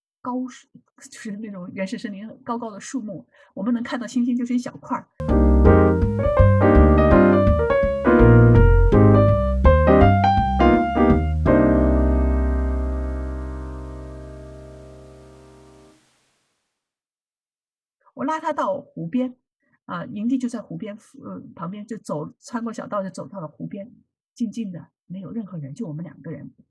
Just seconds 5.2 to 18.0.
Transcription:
5.20 5.49 C5 medium
5.28 5.64 C2 medium
5.28 5.65 A#3 soft
5.28 5.65 D4 soft
5.28 5.65 D#4 soft
5.28 5.65 G4 medium
5.65 6.00 F2 medium
5.65 5.85 G#3 medium
5.65 5.86 C4 medium
5.65 5.86 D#4 medium
5.65 5.86 G4 medium
5.65 6.20 A#4 medium
6.02 6.23 G#2 medium
6.19 6.24 C#5 medium
6.23 6.38 D5 medium
6.23 muted upright bass stroke soft
6.37 6.74 G2 medium
6.37 6.92 C5 medium
6.61 7.08 A#3 medium
6.61 7.08 D4 medium
6.61 7.08 D#4 medium
6.61 7.08 G4 medium
6.75 7.10 D2 medium
6.98 7.31 D#5 medium
7.10 7.46 G2 medium
7.10 7.31 G3 medium
7.10 7.31 C4 medium
7.10 7.32 D4 medium
7.10 7.32 F4 medium
7.33 7.59 D5 medium
7.47 7.68 D#2 medium
7.59 7.69 A#4 medium
7.70 8.07 C#5 medium
7.70 muted upright bass stroke soft
7.83 8.18 C#2 medium
8.05 8.53 A#3 medium
8.05 8.53 B3 medium
8.05 8.53 D#4 medium
8.05 8.54 F4 medium
8.05 8.19 B4 medium
8.19 8.55 A#1 medium
8.19 8.47 A#4 medium
8.55 8.91 F1 medium
8.55 8.89 A#4 medium
8.92 9.27 G#1 medium
8.92 9.13 G#3 medium
8.92 9.13 C4 medium
8.92 9.14 D#4 medium
8.92 9.14 G4 medium
9.14 9.48 D5 medium
9.28 9.63 C2 medium
9.64 10.00 D#2 medium
9.64 9.88 C5 medium
9.87 9.99 G3 medium
9.87 9.99 C4 medium
9.87 10.00 D4 medium
9.87 10.00 G4 medium
9.87 10.01 D#5 medium
10.01 10.36 G2 medium
10.01 10.22 F5 medium
10.24 10.61 G5 medium
10.37 10.72 C2 medium
10.59 10.72 A#3 medium
10.59 10.72 B3 medium
10.59 10.72 D#4 medium
10.59 10.72 F4 medium
10.59 11.29 F5 medium
10.73 11.09 C#2 medium
10.95 11.08 A#3 medium
10.95 11.08 B3 medium
10.95 11.08 D#4 medium
10.95 11.09 G4 medium
11.10 11.45 D#2 medium
11.45 15.82 C2 medium
11.45 15.85 C3 medium
11.45 15.86 A#3 medium
11.45 15.87 D4 medium
11.45 15.87 D#4 medium
11.45 15.82 C5 medium

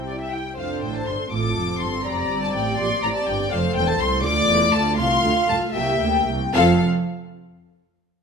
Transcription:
0.00 0.37 C2 medium
0.00 0.38 C3 medium
0.00 0.35 E4 medium
0.00 0.35 G4 medium
0.00 0.30 G5 medium
0.07 0.20 D5 medium
0.20 0.32 E5 medium
0.32 0.57 G5 medium
0.57 0.81 F1 medium
0.57 0.81 F2 medium
0.57 1.28 D4 medium
0.57 1.28 A4 medium
0.57 1.28 C5 medium
0.57 0.80 F5 medium
0.82 1.07 A1 medium
0.82 1.08 A2 medium
0.82 0.94 G5 medium
0.95 1.07 A5 medium
1.06 1.15 G1 medium
1.06 1.15 G2 medium
1.06 1.31 C6 medium
1.31 1.56 A1 medium
1.31 1.56 A2 medium
1.31 3.52 C4 medium
1.31 2.06 F4 medium
1.31 2.04 A4 medium
1.31 1.80 D6 medium
1.56 1.81 F1 medium
1.56 1.81 F2 medium
1.80 2.06 G1 medium
1.80 2.06 G2 medium
1.80 2.05 C6 loud
2.04 2.30 F1 medium
2.04 2.31 F2 medium
2.04 3.49 G4 medium
2.04 3.49 D5 medium
2.04 2.42 A#5 loud
2.30 2.54 G1 medium
2.30 2.55 G2 medium
2.42 2.54 A5 medium
2.54 2.79 A1 medium
2.54 2.79 A2 medium
2.54 2.78 G5 medium
2.79 2.87 A#1 medium
2.79 2.87 A#2 medium
2.79 3.03 C6 loud
3.03 3.11 A1 medium
3.03 3.12 A2 medium
3.03 3.08 A#5 loud
3.15 3.27 A5 loud
3.27 3.51 G1 medium
3.27 3.51 G2 medium
3.27 3.51 G5 loud
3.51 3.59 F1 medium
3.51 3.60 F2 medium
3.51 4.23 A3 medium
3.51 4.23 A4 medium
3.51 4.25 C5 medium
3.51 3.75 F5 loud
3.75 3.99 E1 medium
3.75 4.00 E2 medium
3.75 3.87 G5 loud
3.87 4.00 A5 loud
3.99 4.24 C2 medium
3.99 4.24 C6 loud
4.24 4.49 D2 medium
4.24 4.96 A3 medium
4.24 4.96 F4 medium
4.24 4.97 D5 medium
4.24 4.73 D6 loud
4.48 4.73 E1 medium
4.48 4.73 E2 medium
4.72 4.98 D2 medium
4.72 4.98 A5 loud
4.98 5.23 C2 medium
4.98 5.24 C2 medium
4.98 5.73 A3 medium
4.98 5.73 F4 medium
4.98 5.73 F5 loud
4.98 5.48 C6 loud
5.23 5.31 D2 medium
5.23 5.32 D2 medium
5.49 5.57 C2 medium
5.49 5.57 A5 loud
5.74 6.01 C2 medium
5.74 6.33 A#3 medium
5.74 6.33 G4 medium
5.74 6.13 E5 medium
5.74 6.53 G5 loud
6.01 6.28 D2 medium
6.28 6.54 C2 medium
6.54 6.83 F1 loud
6.54 6.84 F2 loud
6.54 6.83 C4 medium
6.54 6.83 F4 medium
6.54 6.83 A4 medium
6.54 6.83 F5 loud
6.54 6.83 F5 medium

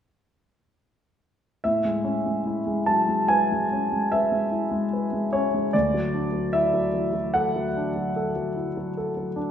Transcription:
1.64 5.70 A2 soft
1.64 2.88 E5 medium
1.85 2.18 G#3 soft
2.04 2.38 C#4 soft
2.26 2.59 G#3 soft
2.46 2.80 E4 soft
2.67 3.01 G#3 soft
2.86 3.09 F#3 soft
2.86 3.29 A5 medium
3.09 3.42 G#3 soft
3.28 3.63 B4 soft
3.28 4.10 G#5 medium
3.52 3.84 G#3 soft
3.72 4.04 C#4 soft
3.92 4.24 G#3 soft
4.12 4.44 B4 soft
4.12 5.32 E5 medium
4.32 4.63 G#3 soft
4.51 4.83 E4 soft
4.71 5.04 G#3 soft
4.93 5.25 B4 soft
5.13 5.45 G#3 soft
5.33 5.66 C#4 soft
5.33 5.74 C#5 medium
5.54 5.74 G#3 soft
5.73 9.50 D2 soft
5.73 6.55 D5 medium
5.94 6.27 F#3 soft
6.14 6.46 D4 soft
6.33 6.66 F#3 soft
6.53 6.86 E4 soft
6.53 7.34 E5 medium
6.74 7.06 F#3 soft
6.93 7.14 E3 soft
7.13 7.46 F#3 soft
7.34 7.67 A4 soft
7.34 9.36 F#5 medium
7.56 7.88 F#3 soft
7.77 8.09 D4 soft
7.96 8.29 F#3 soft
8.16 8.49 A4 soft
8.36 8.68 F#3 soft
8.56 8.88 E4 soft
8.77 9.09 F#3 soft
8.97 9.29 A4 soft
9.17 9.48 F#3 soft
9.36 9.50 D4 soft

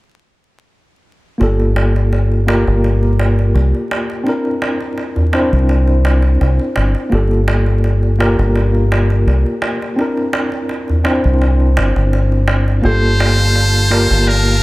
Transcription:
1.38 2.63 G1 medium
1.38 2.42 A#3 medium
1.38 2.43 F4 medium
1.38 2.44 G4 medium
1.38 darbuka tek soft
1.43 2.45 A4 medium
1.60 darbuka tek soft
1.76 darbuka tek medium
1.96 darbuka tek soft
2.13 darbuka tek soft
2.32 darbuka tek soft
2.47 2.73 A#3 medium
2.47 2.73 F4 medium
2.47 2.73 G4 medium
2.47 2.74 A#4 medium
2.47 darbuka tek medium
2.67 3.52 G1 medium
2.67 darbuka tek soft
2.84 darbuka tek soft
3.03 darbuka tek soft
3.19 darbuka tek medium
3.39 darbuka tek soft
3.54 3.71 C2 medium
3.54 darbuka tek soft
3.75 darbuka tek soft
3.91 darbuka tek medium
4.10 darbuka tek soft
4.24 5.28 C4 medium
4.24 5.29 D4 medium
4.24 5.30 E4 medium
4.24 darbuka tek soft
4.29 5.31 A#4 medium
4.45 darbuka tek soft
4.62 darbuka tek medium
4.80 darbuka tek soft
4.98 darbuka tek soft
5.16 darbuka tek soft
5.16 darbuka dum soft
5.32 5.58 C4 medium
5.32 5.59 D4 medium
5.32 5.59 E4 medium
5.32 5.59 C5 medium
5.32 darbuka tek medium
5.52 6.37 C2 medium
5.52 darbuka tek soft
5.69 darbuka tek soft
5.88 darbuka tek soft
6.05 darbuka tek medium
6.22 darbuka tek soft
6.41 6.57 C2 medium
6.41 darbuka tek soft
6.59 darbuka tek soft
6.76 6.93 G1 medium
6.76 darbuka tek medium
6.95 darbuka tek soft
7.10 8.35 G1 medium
7.10 8.14 A#3 medium
7.10 8.15 F4 medium
7.10 8.16 G4 medium
7.10 darbuka tek soft
7.15 8.17 A4 medium
7.31 darbuka tek soft
7.48 darbuka tek medium
7.66 darbuka tek soft
7.84 darbuka tek soft
8.03 darbuka tek soft
8.18 8.44 A#3 medium
8.18 8.45 F4 medium
8.18 8.45 G4 medium
8.18 8.45 A#4 medium
8.18 darbuka tek medium
8.38 9.23 G1 medium
8.38 darbuka tek soft
8.56 darbuka tek medium
8.75 darbuka tek soft
8.92 darbuka tek medium
9.10 darbuka tek soft
9.26 9.43 C2 medium
9.26 darbuka tek soft
9.46 darbuka tek soft
9.62 darbuka tek medium
9.82 darbuka tek soft
9.96 11.00 C4 medium
9.96 11.01 D4 medium
9.96 11.02 E4 medium
9.96 darbuka tek medium
10.01 11.03 A#4 medium
10.17 darbuka tek soft
10.33 darbuka tek medium
10.52 darbuka tek soft
10.69 darbuka tek soft
10.88 darbuka tek soft
10.88 darbuka dum soft
11.04 11.30 C4 medium
11.04 11.30 D4 medium
11.04 11.31 E4 medium
11.04 11.31 C5 medium
11.04 darbuka tek medium
11.24 11.76 C2 medium
11.24 darbuka tek soft
11.42 darbuka tek medium
11.60 darbuka tek soft
11.77 11.93 G1 medium
11.77 darbuka tek medium
11.96 12.80 G1 medium
11.96 darbuka tek soft
12.13 darbuka tek soft
12.32 darbuka tek soft
12.48 darbuka tek medium
12.68 darbuka tek soft
12.82 14.06 G1 medium
12.82 13.86 A#3 medium
12.82 13.87 F4 medium
12.82 13.87 G4 medium
12.82 14.30 C5 loud
12.82 14.62 F5 medium
12.82 14.62 A5 medium
12.82 darbuka tek soft
12.87 13.88 A4 medium
13.03 darbuka tek soft
13.20 darbuka tek medium
13.39 darbuka tek soft
13.55 darbuka tek soft
13.74 darbuka tek soft
13.90 14.16 A#3 medium
13.90 14.16 F4 medium
13.90 14.16 G4 medium
13.90 14.17 A#4 medium
13.90 darbuka tek medium
14.10 14.62 G1 medium
14.10 darbuka tek soft
14.27 14.62 A#4 loud
14.27 darbuka tek medium
14.46 darbuka tek soft

